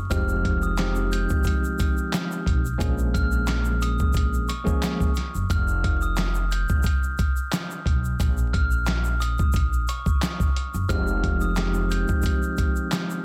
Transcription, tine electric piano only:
0.10 F3 G#3 C4 D#4 G4
0.78 F3 G#3 C4 D#4 G4
2.78 F3 G#3 A#3 C#4 G#4
4.64 F3 G#3 A#3 C#4 G#4
10.89 F3 G#3 C4 D#4 G4
11.56 F3 G#3 C4 D#4 G4

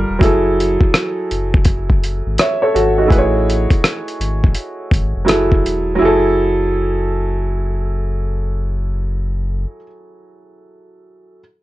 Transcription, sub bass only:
0.10 E1
0.22 F#1
1.31 F#1
2.26 G#1
2.75 G#1
3.11 A1
4.20 G#1
4.92 G#1
5.16 F#1
5.29 F#1
5.65 E1
6.01 F#1

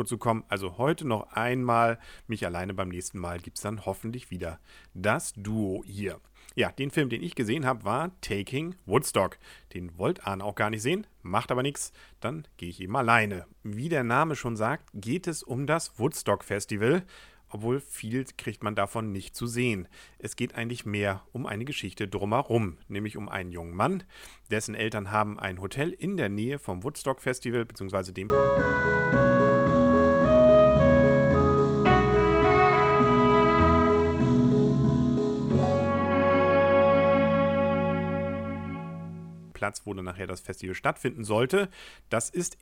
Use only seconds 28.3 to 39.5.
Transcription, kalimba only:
28.30 G#4
28.58 C#4
28.85 G#4
29.13 B3
29.40 G#4
29.67 B3
29.93 G#4
30.21 B3
30.49 G#4
30.76 B3
31.04 G#4
31.31 C#4
31.58 G#4
31.86 C#4
32.14 G#4
32.42 C#4
32.71 G#4
32.99 B3
33.29 G#4
33.59 B3
33.90 G#4
34.20 B3
34.51 G#4
34.84 B3
35.17 G#4
35.51 F#4
35.55 A4
35.59 C#5 F#5

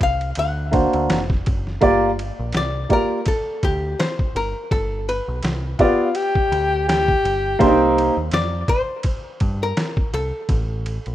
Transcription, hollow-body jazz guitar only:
0.03 F5
0.39 F#5
2.57 D5
2.93 A#4
3.28 A4
3.64 G4
3.99 C5
4.37 A#4
4.72 A4
5.09 B4
8.34 D5
8.69 C5
9.63 A#4
10.14 A4

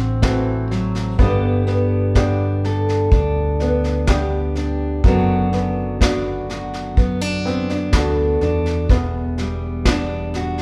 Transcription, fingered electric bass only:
Already playing: A1
1.19 G1
3.12 D2
5.04 F#1
6.97 F#2
7.93 D2
8.41 E2
8.89 E1

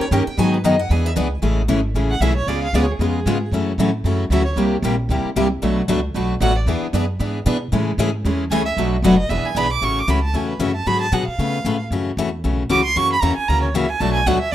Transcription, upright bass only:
0.11 G2
0.27 muted upright bass stroke
0.38 G#2
0.64 F#2
0.90 E2
1.16 C#2
1.42 A1
1.69 G#1
1.94 A1
2.20 B1
2.47 C#2
2.73 D2
2.99 F2
3.26 G#2
3.51 F#2
3.78 A2
4.04 F#2
4.30 D2
4.56 C2
4.82 A#1
5.09 D2
5.25 muted upright bass stroke
5.36 C2
5.63 B1
5.88 C#2
6.14 B1
6.41 A1
6.66 E2
6.82 muted upright bass stroke
6.93 F#2
7.20 G#2
7.46 B2
7.72 A2
7.98 G#2
8.25 E2
8.51 C#2
8.77 B1
9.02 F#1
9.29 E1
9.44 muted upright bass stroke
9.55 B1
9.81 A1
10.08 C#2
10.34 E2
10.59 F#2
10.87 G#2
11.12 B2
11.28 muted upright bass stroke
11.38 C#3
11.65 A2
11.91 F#2
12.17 E2
12.44 B1
12.70 C#2
12.96 F#2
13.22 E2
13.38 muted upright bass stroke
13.49 D2
13.74 C#2
14.00 B1
14.26 D2

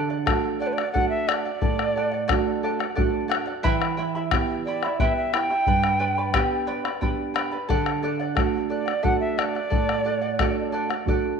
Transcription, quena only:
0.60 D5
0.67 B4
0.73 D5
0.92 F#5
1.09 E5
1.28 D5
4.66 D5
5.00 E5
5.17 E5
5.34 G5
8.71 D5
9.03 F#5
9.20 E5
9.39 D5

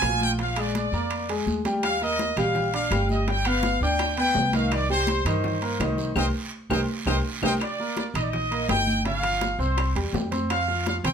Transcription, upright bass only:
0.02 A#1
0.92 F2
1.46 D#2
2.37 A#1
2.91 G1
3.81 D2
4.35 C2
5.25 G2
5.79 C2
6.16 C2
6.70 C2
7.06 C2
7.42 C2
8.14 A#1
8.68 G1
9.59 C2
9.95 E2
10.13 F2
11.04 C2

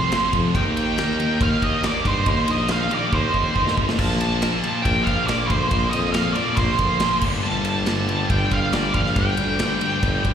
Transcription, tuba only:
0.33 F2
0.55 D#2
1.41 D#2
1.62 D#2
2.05 G2
2.27 D#2
2.49 A#1
2.92 A#1
3.12 D#2
3.34 F1
3.56 G1
3.77 A1
3.99 A#1
4.85 A#1
5.07 A#1
5.50 D2
5.71 A#1
5.93 F2
6.36 F2
6.58 A#1
6.79 D2
7.22 G1
7.44 G1
8.30 G1
8.51 G1
8.94 A#1
9.16 G1
9.39 D2
9.82 D2
10.03 G1
10.25 D2

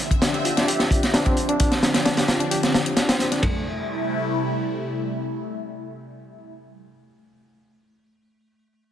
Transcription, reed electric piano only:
0.22 D4
0.34 G4
0.45 F4
0.57 D4
0.68 G4
0.80 C4
1.14 D4
1.26 C4
1.49 D4
1.60 D4
2.05 D4
2.17 G4
2.28 F4
2.40 D4
2.51 G4
2.63 C4
2.97 D4
3.09 C4
3.32 D4
3.43 A3

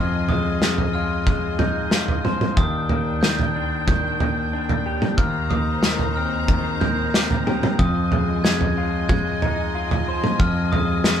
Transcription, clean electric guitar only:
Already playing: F3 G#3 D#4 F4 C5
0.29 G#3
0.62 G#3
0.95 F4
1.28 G#3
1.60 D#4
1.92 F4
2.25 C5
2.58 D#3
2.90 A#3
3.23 D#3
3.56 D4
3.87 D#3
4.20 A#3
4.53 D4
4.86 G4
5.19 D#3
5.51 A#3
5.84 D#3
6.17 C4
6.50 D#3
6.81 A#3
7.14 C4
7.46 G4
7.79 F3
8.11 G#3
8.44 G#3
8.78 F4
9.10 G#3
9.42 D#4
9.75 F4
10.08 C5
10.40 F3
10.73 G#3
11.05 G#3

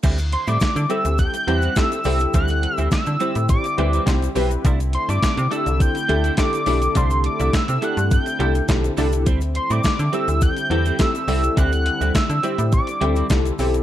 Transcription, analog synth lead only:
0.33 C6
0.48 D6
0.91 E6
1.19 G6
1.58 F#6
1.77 E6
2.35 F#6
2.76 E6
2.92 E6
3.50 D6
4.94 C6
5.10 D6
5.52 E6
5.81 G6
6.38 D6
6.97 C6
7.26 D6
7.55 E6
7.84 F#6
8.13 G6
9.56 C6
9.72 D6
10.14 E6
10.43 G6
11.00 E6
11.58 F#6
12.15 E6
12.73 D6

